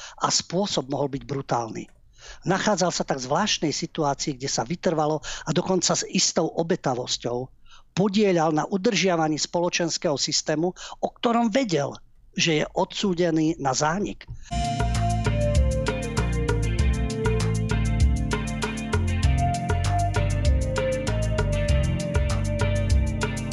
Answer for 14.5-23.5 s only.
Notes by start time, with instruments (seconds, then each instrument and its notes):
Already playing: clean electric guitar A#2 D3 A3 C4 F4, soft synth lead F5
14.64 closed hi-hat, shaker
14.79 picked electric bass A#1, clean electric guitar A3 C4 F4, cross-stick, shaker
14.95 picked electric bass A1, clap, closed hi-hat, shaker
15.10 shaker
15.25 picked electric bass A1, clean electric guitar D3 A3 C4 F4, soft synth lead D5, cross-stick, closed hi-hat, shaker
15.41 shaker
15.55 soft synth lead C5, kick, closed hi-hat, shaker
15.71 shaker
15.86 clean electric guitar D3 A3 C4 F4, cross-stick, closed hi-hat, shaker
16.03 soft synth lead A#4, shaker
16.17 picked electric bass A#1, clean electric guitar D3 C4 F4, cross-stick, clap, closed hi-hat, shaker
16.33 shaker
16.48 picked electric bass A1, soft synth lead A#4, cross-stick, closed hi-hat, shaker
16.63 clean electric guitar A3 C4 F4, shaker
16.79 picked electric bass A#1, clean electric guitar A#2 D3 A3 C4 F4, soft synth lead A4, kick, closed hi-hat, shaker
16.94 shaker
17.10 closed hi-hat, shaker
17.24 picked electric bass A#1, clean electric guitar A3 C4 F4, cross-stick, shaker
17.40 picked electric bass A1, clap, closed hi-hat, shaker
17.55 shaker
17.69 picked electric bass A1, clean electric guitar D3 A3 C4 F4, cross-stick, closed hi-hat, shaker
17.85 shaker
18.00 kick, closed hi-hat, shaker
18.16 shaker
18.31 clean electric guitar D3 A3 C4 F4, cross-stick, closed hi-hat, shaker
18.47 shaker
18.62 clean electric guitar D3 A3 C4 F4, cross-stick, clap, closed hi-hat, shaker
18.77 shaker
18.93 picked electric bass F1, cross-stick, closed hi-hat, shaker
19.08 clean electric guitar A3 C4 F4, shaker
19.23 picked electric bass F1, clean electric guitar F2 C3 D#3 A3 D4, soft synth lead F5, kick, closed hi-hat, shaker
19.38 shaker
19.54 closed hi-hat, shaker
19.69 picked electric bass F1, clean electric guitar D#3 A3 D4, cross-stick, shaker
19.84 picked electric bass G1, clap, closed hi-hat, shaker
19.99 shaker
20.14 picked electric bass G1, clean electric guitar C3 D#3 A3 D4, soft synth lead D5, cross-stick, closed hi-hat, shaker
20.30 shaker
20.45 soft synth lead C5, kick, closed hi-hat, shaker
20.61 shaker
20.76 clean electric guitar C3 D#3 A3 D4, cross-stick, closed hi-hat, shaker
20.92 shaker
21.07 picked electric bass A1, clean electric guitar C3 D#3 A3, soft synth lead D#5, cross-stick, clap, closed hi-hat, shaker
21.22 shaker
21.38 picked electric bass G1, soft synth lead D5, cross-stick, closed hi-hat, shaker
21.53 clean electric guitar D#3 A3 D4, shaker
21.69 picked electric bass F1, clean electric guitar F2 C3 D#3 A3 D4, kick, closed hi-hat, shaker
21.84 shaker
22.00 closed hi-hat, shaker
22.14 picked electric bass F1, clean electric guitar D#3 A3 D4, kick, cross-stick, shaker
22.30 picked electric bass G1, clap, closed hi-hat, shaker
22.45 shaker
22.59 picked electric bass G1, clean electric guitar C3 D#3 A3 D4, cross-stick, closed hi-hat, shaker
22.76 shaker
22.90 kick, closed hi-hat, shaker
23.07 shaker
23.21 clean electric guitar C3 D#3 A3 D4, cross-stick, closed hi-hat, shaker
23.37 shaker